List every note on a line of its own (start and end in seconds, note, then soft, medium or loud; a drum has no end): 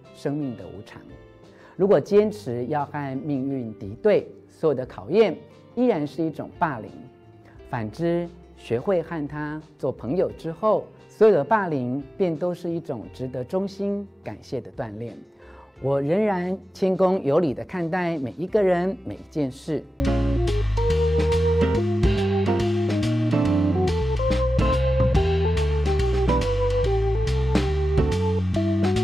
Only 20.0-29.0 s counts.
20.00 20.37 C#4 medium
20.05 20.47 A#1 medium
20.05 20.32 G#3 medium
20.05 20.33 C#4 medium
20.05 20.33 F4 medium
20.05 kick soft
20.05 ride medium
20.36 20.49 F4 medium
20.47 20.89 G#1 medium
20.47 20.61 G#4 medium
20.47 kick soft
20.47 hi-hat pedal medium
20.47 ride medium
20.77 21.21 A#4 loud
20.77 ride soft
20.90 21.31 D#2 medium
20.90 kick soft
20.90 ride medium
21.18 21.79 A#4 loud
21.18 snare soft
21.32 21.74 E2 medium
21.32 kick soft
21.32 hi-hat pedal soft
21.32 ride medium
21.61 21.74 G#3 medium
21.61 21.75 C4 medium
21.61 21.75 G4 medium
21.61 21.75 A#4 medium
21.61 ride soft
21.74 22.16 G#2 medium
21.74 22.06 F4 medium
21.74 kick soft
21.74 ride medium
22.03 22.44 G4 loud
22.03 kick medium
22.03 crash medium
22.17 22.59 G2 medium
22.17 hi-hat pedal medium
22.46 22.59 G#3 medium
22.46 22.60 C4 medium
22.46 22.91 F4 medium
22.46 22.59 G4 medium
22.46 22.60 A#4 medium
22.46 ride soft
22.60 23.01 G#2 medium
22.60 kick soft
22.60 ride medium
22.89 23.29 D#4 medium
22.89 snare soft
23.02 23.44 A#2 medium
23.02 kick soft
23.02 hi-hat pedal medium
23.02 ride medium
23.31 23.85 E3 medium
23.31 23.86 A3 medium
23.31 23.86 C4 medium
23.31 23.71 D4 loud
23.31 ride soft
23.44 23.86 F#2 medium
23.44 kick soft
23.44 ride medium
23.75 23.89 F#4 medium
23.87 24.01 E2 medium
23.87 24.15 A4 medium
23.87 kick soft
23.87 hi-hat pedal soft
23.87 ride medium
24.00 24.15 C2 soft
24.15 24.28 A1 medium
24.15 ride soft
24.19 24.57 C5 loud
24.28 24.70 B1 medium
24.28 snare soft
24.59 24.72 D#3 medium
24.59 24.72 A3 medium
24.59 24.72 C4 medium
24.59 25.13 C5 loud
24.59 kick medium
24.59 crash medium
24.72 25.13 C2 medium
24.72 hi-hat pedal soft
25.00 mid tom medium
25.14 25.56 E2 medium
25.14 25.45 G4 medium
25.14 kick medium
25.14 crash medium
25.45 25.84 A4 medium
25.57 25.98 D2 medium
25.57 kick soft
25.57 hi-hat pedal medium
25.57 ride medium
25.86 26.26 G4 loud
25.86 snare soft
25.86 ride soft
25.99 26.41 B1 medium
25.99 kick soft
25.99 ride medium
26.13 snare soft
26.28 26.41 E3 medium
26.28 26.41 B3 medium
26.28 26.41 D4 medium
26.28 26.41 G4 medium
26.28 26.87 B4 loud
26.28 snare soft
26.41 26.83 G1 medium
26.41 kick soft
26.41 hi-hat pedal medium
26.41 ride medium
26.70 ride soft
26.83 27.25 A1 medium
26.83 27.15 G4 loud
26.83 kick soft
26.83 ride medium
27.15 27.58 A4 medium
27.26 27.68 C2 medium
27.26 kick soft
27.26 hi-hat pedal medium
27.26 ride medium
27.55 28.00 G4 medium
27.55 snare medium
27.55 ride medium
27.68 28.10 D2 medium
27.97 28.11 D3 medium
27.97 28.11 A3 medium
27.97 28.11 C4 medium
27.97 28.11 F#4 medium
27.97 28.38 A4 loud
27.97 kick soft
27.97 ride soft
28.11 28.53 F#2 loud
28.11 kick soft
28.11 hi-hat pedal soft
28.11 ride medium
28.53 28.95 G2 loud
28.53 28.85 E4 medium
28.53 kick soft
28.53 ride medium
28.83 29.04 F#4 medium
28.83 snare soft
28.96 29.04 A2 loud
28.96 kick soft
28.96 hi-hat pedal medium
28.96 ride medium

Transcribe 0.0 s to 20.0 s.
生命的无常。如果坚持要和命运敌对，所有的考验依然是一种霸凌；反之，学会和他做朋友之后，所有的霸凌便都是一种值得衷心感谢的锻炼。我仍然谦恭有礼地看待每一个人、每一件事，